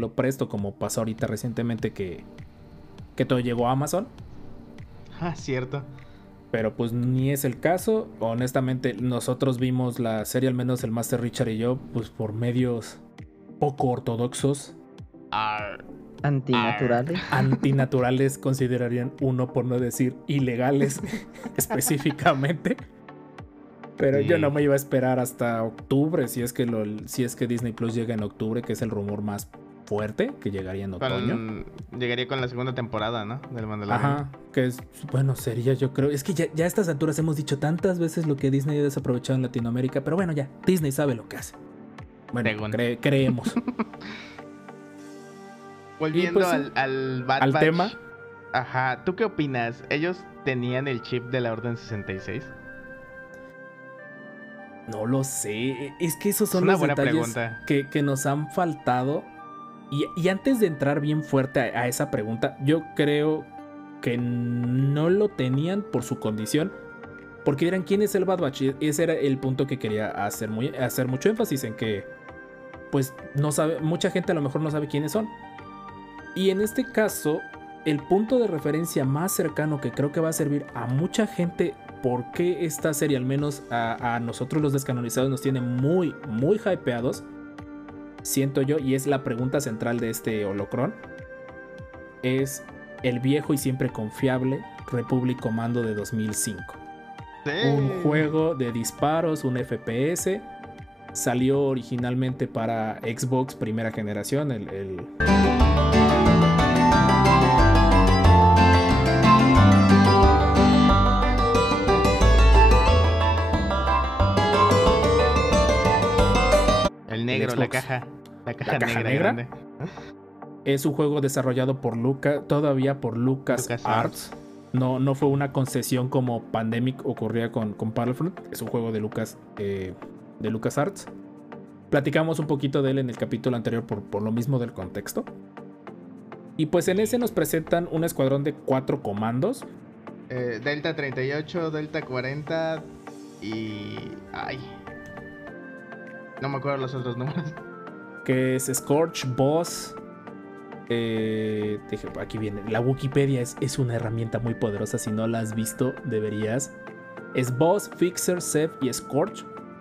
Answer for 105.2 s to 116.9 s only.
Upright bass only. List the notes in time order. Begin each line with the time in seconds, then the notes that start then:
Already playing: D2
105.59 D2
106.25 E2
106.58 D2
106.91 C2
107.57 G1
108.24 F2
108.90 C2
109.55 G2
110.22 D2
110.89 G1
111.54 C2
111.87 B1
112.20 A1
112.87 E2
113.53 C2
114.20 G2
114.86 D2
115.51 B1
115.85 A1
116.18 G1
116.84 D2